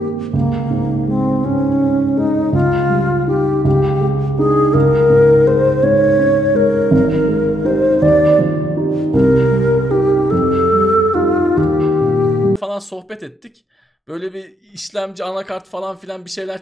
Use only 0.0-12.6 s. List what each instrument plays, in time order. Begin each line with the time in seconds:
Already playing: grand piano G#2 D#3 A#3 C4
0.33 grand piano C#2, alto flute A#3
0.70 grand piano G#2
1.08 grand piano G#3, alto flute C4
1.44 grand piano G#2, alto flute C#4
1.81 grand piano C#4
2.17 grand piano G#3, alto flute D#4
2.53 grand piano C#2, alto flute F4
2.90 grand piano G3
3.28 grand piano D#4 F4, alto flute G4
3.65 grand piano C#2, alto flute G4
4.01 grand piano G#3
4.38 grand piano D4 D#4, alto flute G#4
4.74 grand piano C#2, alto flute A#4
5.10 grand piano G#2
5.47 grand piano G#3, alto flute C5
5.83 grand piano G#2, alto flute C#5
6.19 grand piano C#4
6.54 grand piano G#3, alto flute A#4
6.91 grand piano G#1
7.28 grand piano G#3
7.65 grand piano D#4 G4, alto flute C5
8.02 grand piano D#2, alto flute D5
8.39 grand piano F3
8.77 grand piano D#4 G4
9.13 grand piano C2, alto flute A#4
9.51 grand piano G3
9.91 grand piano D#4 G4, alto flute G4
10.30 grand piano F2, alto flute A4
10.73 grand piano G3
11.14 grand piano D#4 G4, alto flute F4
11.57 grand piano D#2, alto flute G4
12.01 grand piano A#2
12.43 grand piano G3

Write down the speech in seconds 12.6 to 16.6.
falan sohbet ettik. Böyle bir işlemci, anakart falan filan bir şeyler